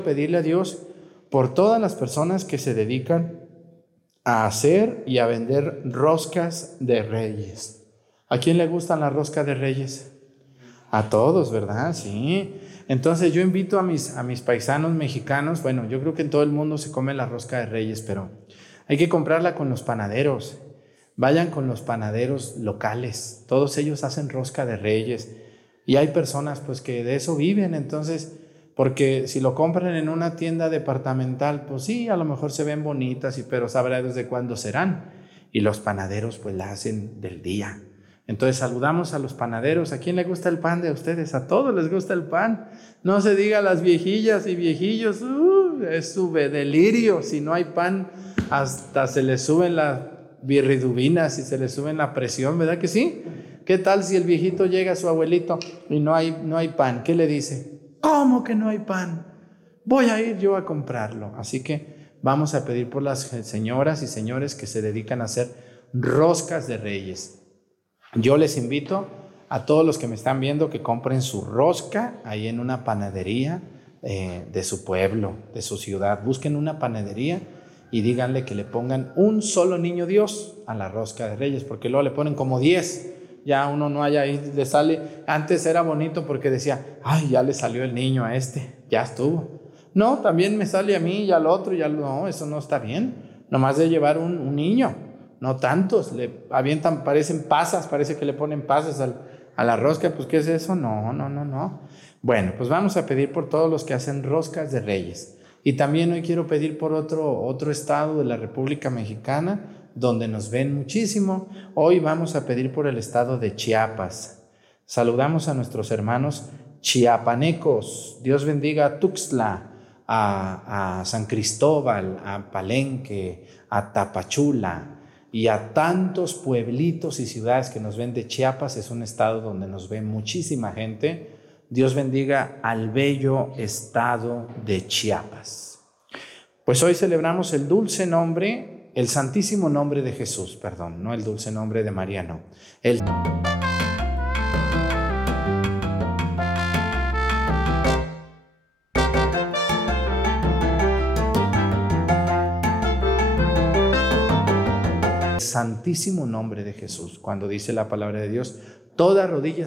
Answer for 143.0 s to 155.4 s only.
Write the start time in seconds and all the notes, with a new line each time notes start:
143.06 F2 A#3 A#4 A#5, high conga, low timbale
143.25 high conga, low timbale, claves
143.44 F3 F4 D5 F5, high conga
143.62 C5, high conga, high timbale
143.80 A3 A4 A5, high conga, high timbale, low timbale, claves
143.98 C2 F4 F5 F6, high conga, high timbale
144.17 C5, high conga
144.35 A3 A4 A5, high conga, high timbale, claves
144.53 C2, high conga, low timbale
144.72 E3 E4 E5, high conga, high timbale
144.90 A4, high timbale, claves
145.09 G3 G4 G5, high conga
145.27 E3 E4 E5, high conga, high timbale, low timbale
145.45 G2 G3 G4 G5, high conga
145.64 high conga, low conga, high timbale, claves
145.82 G2 E3 E4 E5, high conga, low conga, high timbale
146.00 F2 A#3 A#4 A#5, high conga, low timbale
146.19 high conga, high timbale, claves
146.37 F3 F4 F5, high conga
146.56 F4, high conga, high timbale
146.74 A3 A4 A5, high conga, high timbale, low timbale, claves
146.92 C2 F4 F5 F6, high conga, high timbale
147.11 A4, high conga
147.29 A3 A4 A5, high conga, high timbale, claves
147.48 C2 G4, high conga, low timbale
147.66 E3 E4 E5, high conga, high timbale
147.84 C2 G4 A#4 C5, high conga, high timbale, claves
148.95 C2 G4 A#4 C5, high conga, high timbale, claves
149.14 C2 G4 A#4 C5, high conga, high timbale, claves
149.32 F3 F4 A4 C5 F5, high conga, low agogo
149.51 A#4 D5, high conga
149.69 F3 A3 A4 A5, high conga, low agogo, claves
149.88 C2 F4 A4 C5 F5 F6, high conga, low agogo
150.06 G3 F4 A4, high conga
150.24 A3 E4 G4 A4 A5, high conga, low agogo, claves
150.43 C2 F3 F4 A4, high conga, low timbale
150.61 E3 E4 E5, high conga, low agogo
150.79 G3 E4 G4 G5, high conga, low agogo, claves
150.98 E4 E5 E6, high conga
151.16 A3, high conga, low agogo
151.35 G2 A#3 E4 G4 A#4 A#5, high conga
151.53 G3 C4 E4 E5 E6, high conga, low conga, low agogo, claves
151.71 A#3 E4 G4 A#4 A#5, high conga, low conga
151.90 F2 E3, high conga, low agogo
152.08 F3 F4 F5, high conga, low agogo, claves
152.27 F3 F4 F5, high conga, low agogo
152.45 high conga
152.63 F3 A3 A4 A5, high conga, low agogo, claves
152.82 C2 F4 A4 F5 F6, high conga, low agogo
153.01 G3 F4 A4, high conga
153.19 A3 A4 A5, high conga, low agogo, claves
153.37 C2 F3 A4 C5, high conga
153.56 E3 E4 E5, high conga, low agogo
153.74 G3 G4 A#4 D5 G5, high conga, low agogo, claves
153.92 E4 A4 C5 E5 E6, high conga
154.11 A3, high conga, high timbale, low agogo
154.29 G2 A#3 F4 A4 A#4 A#5, high conga, high timbale
154.47 G3 E4 G4 E5 E6, high conga, low timbale, low agogo, claves
154.66 G2 A#3 A#4 A#5, low conga, low timbale
154.84 F2 E3, low conga, low timbale, low agogo
155.02 F3 F4 F5, low conga, low timbale, low agogo, claves
155.21 F3 F4 A4 C5 F5, high conga, low agogo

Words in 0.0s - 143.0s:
pedirle a Dios por todas las personas que se dedican a hacer y a vender roscas de reyes. ¿A quién le gustan las roscas de reyes? A todos, ¿verdad? Sí. Entonces yo invito a mis, a mis paisanos mexicanos, bueno, yo creo que en todo el mundo se come la rosca de reyes, pero hay que comprarla con los panaderos. Vayan con los panaderos locales. Todos ellos hacen rosca de reyes. Y hay personas pues que de eso viven. Entonces, porque si lo compran en una tienda departamental, pues sí, a lo mejor se ven bonitas, y, pero sabrá desde cuándo serán. Y los panaderos pues la hacen del día. Entonces saludamos a los panaderos. ¿A quién le gusta el pan de ustedes? A todos les gusta el pan. No se diga a las viejillas y viejillos, uh, es sube delirio. Si no hay pan, hasta se les suben las birridubinas y se les suben la presión, ¿verdad que sí? ¿Qué tal si el viejito llega a su abuelito y no hay, no hay pan? ¿Qué le dice? ¿Cómo que no hay pan? Voy a ir yo a comprarlo. Así que vamos a pedir por las señoras y señores que se dedican a hacer roscas de reyes. Yo les invito a todos los que me están viendo que compren su rosca ahí en una panadería eh, de su pueblo, de su ciudad. Busquen una panadería y díganle que le pongan un solo niño Dios a la rosca de reyes, porque luego le ponen como 10. Ya uno no haya ahí, le sale. Antes era bonito porque decía, ay, ya le salió el niño a este, ya estuvo. No, también me sale a mí y al otro, ya no, eso no está bien. Nomás de llevar un niño no tantos, le avientan, parecen pasas, parece que le ponen pasas A la rosca, pues ¿qué es eso? No, no, no, no. Bueno, pues vamos a pedir por todos los que hacen roscas de reyes. Y también hoy quiero pedir por otro, otro estado de la República Mexicana, donde nos ven muchísimo. Hoy vamos a pedir por el estado de Chiapas. Saludamos a nuestros hermanos chiapanecos. Dios bendiga a Tuxtla, a, a San Cristóbal, a Palenque, a Tapachula y a tantos pueblitos y ciudades que nos ven de Chiapas. Es un estado donde nos ve muchísima gente. Dios bendiga al bello estado de Chiapas. Pues hoy celebramos el dulce nombre, el santísimo nombre de Jesús, perdón, no el dulce nombre de María, no, el